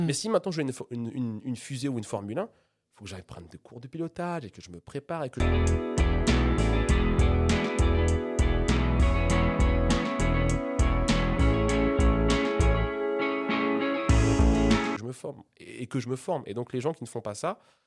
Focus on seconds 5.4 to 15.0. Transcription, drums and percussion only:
5.67 closed hi-hat
5.98 kick, closed hi-hat
6.27 snare, closed hi-hat
6.58 open hi-hat
6.89 kick, closed hi-hat
7.18 kick, closed hi-hat
7.49 snare, closed hi-hat
7.64 snare
7.79 kick, closed hi-hat
8.08 closed hi-hat
8.39 kick, closed hi-hat
8.68 snare, closed hi-hat
9.00 kick, open hi-hat
9.30 closed hi-hat
9.59 kick, closed hi-hat
9.90 snare, closed hi-hat
10.05 snare
10.20 closed hi-hat
10.50 closed hi-hat
10.79 kick, closed hi-hat
11.08 snare, closed hi-hat
11.39 kick, open hi-hat
11.69 closed hi-hat
11.99 kick, closed hi-hat
12.30 snare, closed hi-hat
12.45 snare
12.60 kick, closed hi-hat
14.09 kick, crash, ride
14.39 kick, ride
14.55 ride
14.71 snare, ride
14.84 snare, ride

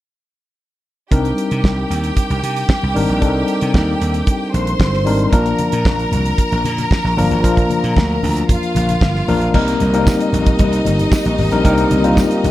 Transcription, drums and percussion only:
1.12 kick, closed hi-hat
1.25 closed hi-hat
1.38 closed hi-hat
1.51 closed hi-hat
1.64 kick, snare
1.91 closed hi-hat
2.04 closed hi-hat
2.17 kick, closed hi-hat
2.30 closed hi-hat
2.44 closed hi-hat
2.56 closed hi-hat
2.69 kick, snare
2.96 open hi-hat
3.09 closed hi-hat
3.22 kick, closed hi-hat
3.48 closed hi-hat
3.61 closed hi-hat
3.74 kick, snare
4.01 closed hi-hat
4.14 closed hi-hat
4.27 kick, closed hi-hat
4.54 closed hi-hat
4.67 closed hi-hat
4.80 kick, snare
4.94 snare
5.07 open hi-hat
5.19 closed hi-hat
5.33 kick, closed hi-hat
5.46 closed hi-hat
5.59 closed hi-hat, muted conga, high conga
5.72 closed hi-hat
5.85 kick, snare, muted conga, high conga
5.99 closed hi-hat
6.12 closed hi-hat, muted conga, high conga, low conga
6.26 closed hi-hat
6.38 kick, closed hi-hat, muted conga
6.52 closed hi-hat
6.64 closed hi-hat, high conga
6.78 closed hi-hat, high conga
6.91 kick, snare
7.06 snare
7.17 open hi-hat, muted conga, low conga
7.31 closed hi-hat
7.43 kick, closed hi-hat, muted conga
7.57 kick, closed hi-hat
7.70 closed hi-hat, high conga
7.84 closed hi-hat
7.97 kick, snare, muted conga, high conga
8.23 open hi-hat, muted conga, high conga, low conga
8.36 closed hi-hat
8.49 kick, closed hi-hat, muted conga, low conga
8.63 closed hi-hat
8.75 closed hi-hat, muted conga, high conga
8.89 closed hi-hat, high conga
9.01 kick, snare
9.16 snare
9.28 open hi-hat, muted conga, low conga
9.41 closed hi-hat
9.54 kick, crash, muted conga
9.68 closed hi-hat
9.80 closed hi-hat, high conga
9.94 closed hi-hat
10.07 kick, snare, tambourine, high conga
10.21 closed hi-hat
10.33 closed hi-hat, muted conga, high conga, low conga
10.46 kick, closed hi-hat
10.59 kick, closed hi-hat, muted conga, low conga
10.73 closed hi-hat
10.85 closed hi-hat, muted conga, high conga
10.99 closed hi-hat, high conga
11.12 kick, snare, tambourine
11.25 closed hi-hat
11.38 open hi-hat, muted conga, low conga
11.52 closed hi-hat
11.64 kick, closed hi-hat, muted conga
11.78 closed hi-hat
11.91 closed hi-hat, muted conga, high conga
12.04 closed hi-hat
12.17 kick, snare, tambourine, muted conga, high conga
12.31 closed hi-hat
12.44 closed hi-hat, high conga, low conga

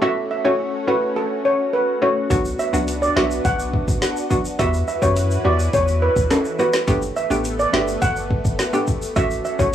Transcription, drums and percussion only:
2.30 kick, closed hi-hat, shaker
2.45 shaker
2.59 shaker
2.74 shaker
2.88 closed hi-hat, shaker
3.03 shaker
3.17 snare
3.31 shaker
3.45 kick, closed hi-hat, shaker
3.59 shaker
3.73 kick
3.88 kick, shaker
4.02 snare, closed hi-hat, shaker
4.17 shaker
4.31 kick, shaker
4.45 shaker
4.59 kick, closed hi-hat, shaker
4.74 shaker
4.88 shaker
5.02 kick, shaker
5.16 closed hi-hat, shaker
5.31 shaker
5.59 shaker
5.73 kick, closed hi-hat, shaker
5.88 shaker
6.16 kick, shaker
6.31 snare, closed hi-hat, high timbale, shaker
6.45 shaker
6.59 shaker
6.73 snare, shaker
6.88 kick, closed hi-hat, shaker
7.02 shaker
7.16 shaker
7.31 shaker
7.44 closed hi-hat, shaker
7.59 shaker
7.74 snare
7.88 shaker
8.02 kick, closed hi-hat, shaker
8.16 shaker
8.31 kick
8.45 kick, shaker
8.59 snare, closed hi-hat, shaker
8.73 shaker
8.87 kick, shaker
9.02 shaker
9.16 kick, closed hi-hat, shaker
9.31 shaker
9.45 shaker
9.59 kick, shaker

